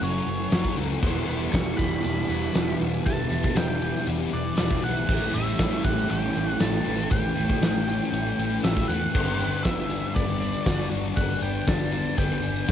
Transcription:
Already playing: F#2 C#3 E3 F#3 A3 C#4 E4 F#4 A4 F#5
0.01 F#1 F#2 C#3 F#3 C#4 C#5, closed hi-hat
0.27 F#1 C#3 E3 F#3, closed hi-hat
0.51 F#1 F#2 C#3 F#3 A3, snare, closed hi-hat, tambourine
0.65 kick
0.76 C#2 C#3 E3 F#3, closed hi-hat
1.01 E1 E2 B2 E3 G3 B3 D4 E4 G4 E5, kick, crash
1.27 E1 B2 E3 B3, closed hi-hat
1.52 E1 E2 B2 E3 D4 C#6, kick, snare, closed hi-hat, tambourine
1.77 E1 B2 E3 G4 B5, kick, closed hi-hat
1.92 snare
2.02 E1 E2 B2 E3 D4, closed hi-hat
2.28 E1 B2 E3, closed hi-hat
2.53 E1 E2 B2 E3 B3, snare, closed hi-hat, tambourine
2.79 E1 B2 E3, closed hi-hat
3.04 E1 E2 B2 E3 A5, kick, closed hi-hat
3.30 E1 B2 E3 B3, closed hi-hat
3.44 kick
3.55 E1 E2 B2 E3 D4 G5, snare, closed hi-hat, tambourine
3.81 B2 E3 G4, closed hi-hat
3.96 snare
4.06 E1 E2 B2 E3 D4, closed hi-hat
4.31 E1 B2 E3 D5, closed hi-hat
4.57 E1 E2 B2 E3 B3, snare, closed hi-hat, tambourine
4.71 kick
4.83 B1 B2 E3 F#5, closed hi-hat
5.07 A1 A2 E3 G3 A3 C#4 E4 A4 G5, kick, crash
5.32 A1 E3 A3 E5, closed hi-hat
5.58 A1 A2 E3 A3 C#4, kick, snare, closed hi-hat, tambourine
5.83 A1 E3 A3 G4 F#5, kick, closed hi-hat
6.08 A1 A2 E3 A3 C#4 G5, closed hi-hat
6.33 A1 E3 A3, closed hi-hat
6.49 F#5
6.59 A1 A2 E3 A3 A5, snare, closed hi-hat, tambourine
6.85 A1 E3 A3, closed hi-hat
7.10 A1 A2 E3 A3 G5, kick, closed hi-hat
7.35 A1 E3 A3, closed hi-hat
7.50 kick
7.60 A1 A2 E3 A3 C#4, snare, closed hi-hat, tambourine
7.86 E3 A3 G4, closed hi-hat
8.12 A1 A2 E3 A3 C#4, closed hi-hat
8.37 A1 E3 A3, closed hi-hat
8.63 A1 A2 E3 A3 E5, snare, closed hi-hat, tambourine
8.77 kick
8.88 E2 E3 A3 F#5, closed hi-hat
9.13 G1 G2 D3 G3 B3 D5, kick, crash
9.28 closed hi-hat
9.39 B3, closed hi-hat, tambourine
9.53 closed hi-hat
9.63 G1 B3 E5, kick, snare, closed hi-hat, tambourine
9.78 tambourine
9.89 D4, closed hi-hat, tambourine
10.15 G1 G2 D3 G3 B3 D5, kick, closed hi-hat, tambourine
10.29 closed hi-hat
10.40 D4, closed hi-hat, tambourine
10.53 closed hi-hat, tambourine
10.66 G1 G2 D3 G3 F#4, kick, snare, closed hi-hat, tambourine
10.79 closed hi-hat
10.91 G1 D3 G3 D4, closed hi-hat, tambourine
11.05 tambourine
11.16 G1 G2 D3 G3 B3 F#5, kick, closed hi-hat
11.41 G1 B3 G5, closed hi-hat, tambourine
11.55 closed hi-hat
11.66 G1 B3 A5, kick, snare, closed hi-hat, tambourine
11.79 tambourine
11.91 D4, closed hi-hat, tambourine
12.06 closed hi-hat
12.17 G1 G2 D3 G3 B3 G5, kick, closed hi-hat, tambourine
12.31 closed hi-hat
12.42 G1 D4, closed hi-hat, tambourine
12.56 closed hi-hat, tambourine
12.67 G2 D3 F#4, kick, snare, closed hi-hat

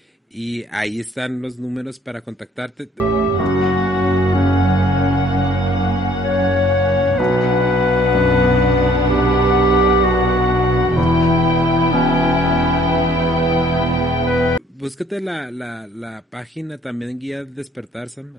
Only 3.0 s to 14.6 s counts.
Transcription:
Already playing: A1 E2 A2 A3 C#4 G4 E5
3.39 F#1 F#2 A#3 C#4 F#4 F#5
4.34 C#3 C#4
6.24 C#5
7.18 B1 B2 B3 D4 B4 F#5
8.14 F#2
9.10 G4
10.04 F#4
10.97 E1 E2 B3 E4 G5
11.92 B2 C#4
14.26 B4

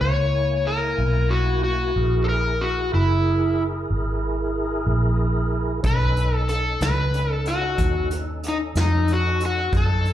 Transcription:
Already playing: A#3 E4 G#5
0.01 C#2 C#5
0.67 A#4
0.98 B1
1.31 F#4
1.64 F#4
1.96 A#1 E4 G#4 A#4
2.24 A4
2.29 A#4
2.61 F#4
2.94 F#1 E4
3.90 G#1
4.87 A#1
5.83 B1 C#4 D#4 A4 B4, kick, closed hi-hat
6.17 closed hi-hat
6.36 A4
6.49 A4, closed hi-hat
6.81 C#2 B4, snare, closed hi-hat
7.14 closed hi-hat
7.32 A4
7.46 F#4, closed hi-hat
7.78 D#2, kick, closed hi-hat
8.11 closed hi-hat
8.43 closed hi-hat
8.48 D#4
8.75 F2, snare, closed hi-hat
8.81 D#4
9.08 closed hi-hat
9.13 F#4
9.40 closed hi-hat
9.46 F#4
9.73 F#2 D#4 A4 C#5, kick, closed hi-hat
10.05 closed hi-hat

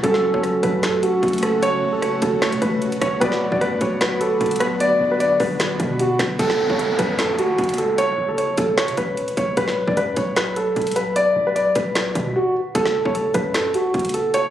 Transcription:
0.02 F#1 C#3 F#3 A3 C#4 F#4 A4, kick, closed hi-hat
0.14 snare
0.34 F#1 C#5, kick
0.43 A4, cross-stick, closed hi-hat
0.63 F#2 B4, kick, closed hi-hat
0.83 A4, finger snap, snare, closed hi-hat
1.03 F#4, closed hi-hat
1.23 F#1, kick, closed hi-hat
1.28 closed hi-hat
1.33 closed hi-hat
1.38 closed hi-hat
1.42 A4, cross-stick, closed hi-hat
1.63 C#5, closed hi-hat
1.82 F#1
1.93 A4
2.02 C#5, cross-stick, closed hi-hat
2.22 F#1 A4, kick, closed hi-hat
2.42 C#5, finger snap, snare, closed hi-hat
2.52 C#3, closed hi-hat
2.62 A1 B4, kick, closed hi-hat
2.82 closed hi-hat
2.92 E1, closed hi-hat
3.02 F#1 C#5, kick, cross-stick, closed hi-hat
3.20 B1 D3 B3 F#4 B4 D5, kick, closed hi-hat
3.32 snare
3.52 F#2 D5, kick
3.61 B4, cross-stick, closed hi-hat
3.81 B1 C#5, kick, closed hi-hat
4.01 B4, finger snap, snare, closed hi-hat
4.21 A4, closed hi-hat
4.41 B1, kick, closed hi-hat
4.46 closed hi-hat
4.51 closed hi-hat
4.56 closed hi-hat
4.60 B4, cross-stick, closed hi-hat
4.80 D5, closed hi-hat
5.00 B1
5.11 B4
5.20 D5, closed hi-hat
5.40 B1 B4, kick, open hi-hat
5.60 finger snap, snare, closed hi-hat
5.80 B2, kick, closed hi-hat
5.99 F#4, closed hi-hat
6.19 B1, finger snap, kick, cross-stick, snare, closed hi-hat
6.39 F#1 A4, kick, closed hi-hat, downlifter
6.50 snare
6.70 F#1 C#5, kick
6.79 A4, closed hi-hat
6.99 F#2 B4, kick, closed hi-hat
7.19 A4, finger snap, snare, closed hi-hat
7.39 F#4, closed hi-hat
7.58 F#1, kick, closed hi-hat
7.64 closed hi-hat
7.69 closed hi-hat
7.74 closed hi-hat
7.78 A4, closed hi-hat
7.98 C#5, closed hi-hat
8.18 F#1
8.28 A4
8.38 C#5, closed hi-hat
8.57 F#1 A4, kick, closed hi-hat
8.78 C#5, finger snap, snare, closed hi-hat
8.88 C#3, closed hi-hat
8.97 A1 B4, kick, closed hi-hat
9.17 closed hi-hat
9.28 E1, closed hi-hat
9.37 F#1 C#5, kick, closed hi-hat
9.57 B1 B4, kick, closed hi-hat
9.68 snare
9.87 F#2 D5, kick
9.97 B4, closed hi-hat
10.16 B1 C#5, kick, closed hi-hat
10.36 B4, finger snap, snare, closed hi-hat
10.56 A4, closed hi-hat
10.76 B1, kick, closed hi-hat
10.82 closed hi-hat
10.87 closed hi-hat
10.91 closed hi-hat
10.96 B4, closed hi-hat
11.16 D5, closed hi-hat
11.36 B1
11.47 B4
11.56 D5, closed hi-hat
11.75 B1 B4, kick, closed hi-hat
11.95 finger snap, snare, closed hi-hat
12.15 B2, kick, closed hi-hat
12.36 F#4
12.75 F#1 A4, kick, closed hi-hat
12.86 snare
13.05 F#1 C#5, kick
13.15 A4, closed hi-hat
13.34 F#2 B4, kick, closed hi-hat
13.54 A4, finger snap, snare, closed hi-hat
13.74 F#4, closed hi-hat
13.94 F#1, kick, closed hi-hat
13.99 closed hi-hat
14.05 closed hi-hat
14.09 closed hi-hat
14.14 A4, closed hi-hat
14.34 C#5, closed hi-hat

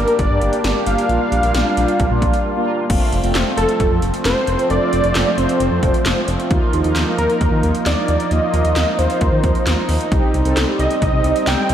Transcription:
Already playing: G3 A#3 D4 A#4
0.08 closed hi-hat
0.19 G1 D5, kick, closed hi-hat
0.30 G2 A#3 D4 G4
0.41 G1, closed hi-hat
0.53 closed hi-hat
0.64 G1, snare, closed hi-hat
0.76 A#3 D4 G4
0.86 G1 F5, closed hi-hat
0.98 closed hi-hat
1.09 A#1 G3 A#3 D4 F4, closed hi-hat
1.32 A#1, closed hi-hat
1.43 A#1 A#3 D4 F4, closed hi-hat
1.54 A#1, snare, closed hi-hat
1.77 A#1 A#3 D4 F4, closed hi-hat
1.88 closed hi-hat
2.00 A#1, kick, closed hi-hat
2.11 A#2 A#3 D4 F4
2.22 A#1, kick, closed hi-hat
2.33 closed hi-hat
2.56 A#3 D4 F4
2.90 F1 F3 A3 C4 F4, kick, closed hi-hat, crash
3.12 F1, closed hi-hat
3.24 F1 A3 C4 F4, closed hi-hat
3.35 F1, snare, clap, closed hi-hat
3.46 A3 C4 F4
3.57 F1 A4, closed hi-hat
3.69 closed hi-hat
3.80 F1, kick, closed hi-hat
3.91 F2
4.02 F1, closed hi-hat
4.14 closed hi-hat
4.25 F1 C5, snare, clap, closed hi-hat
4.47 F1, closed hi-hat
4.59 closed hi-hat
4.70 F1 A3 C4 F4 D5, closed hi-hat
4.82 A3 C4 F4
4.93 F1, closed hi-hat
5.04 F1, closed hi-hat
5.15 F1, snare, clap, closed hi-hat
5.38 F1 A3 C4 F4 C5, closed hi-hat
5.49 closed hi-hat
5.60 F1, closed hi-hat
5.71 F2
5.83 F1, kick, closed hi-hat
5.94 closed hi-hat
6.06 F1, snare, clap, closed hi-hat
6.28 F1, closed hi-hat
6.40 closed hi-hat
6.51 D#2 A#3 D#4 F4, kick, closed hi-hat
6.73 D#2, closed hi-hat
6.84 D#2 A#3 D#4 F4, closed hi-hat
6.96 D#2, snare, clap, closed hi-hat
7.07 A#3 D#4 F4
7.18 D#2 A#4, closed hi-hat
7.30 closed hi-hat
7.41 D#2, kick, closed hi-hat
7.52 D#3
7.63 D#2, closed hi-hat
7.75 closed hi-hat
7.86 D#2 D5, snare, clap, closed hi-hat
8.08 D#2, closed hi-hat
8.20 closed hi-hat
8.31 D#2 A#3 D#4 F4 D#5, closed hi-hat
8.43 A#3 D#4 F4
8.54 D#2, closed hi-hat
8.65 D#2, closed hi-hat
8.76 D#2, snare, clap, closed hi-hat
8.99 D#2 A#3 D#4 F4 C5, closed hi-hat
9.10 closed hi-hat
9.21 D#2, kick, closed hi-hat
9.33 D#3
9.44 D#2, kick, closed hi-hat
9.55 closed hi-hat
9.66 D#2, snare, clap, closed hi-hat
9.89 D#2, open hi-hat
10.01 closed hi-hat
10.12 C2 G3 C4 D#4 G4, kick, closed hi-hat
10.34 C2, closed hi-hat
10.45 C2 C4 D#4 A4, closed hi-hat
10.57 C2, snare, clap, closed hi-hat
10.68 C4 D#4 G4
10.79 C2 D#5, closed hi-hat
10.91 closed hi-hat
11.02 C2 D#5, kick, closed hi-hat
11.13 C3
11.24 C2, closed hi-hat
11.36 closed hi-hat
11.47 C2 G5, snare, clap, closed hi-hat
11.69 C2, closed hi-hat

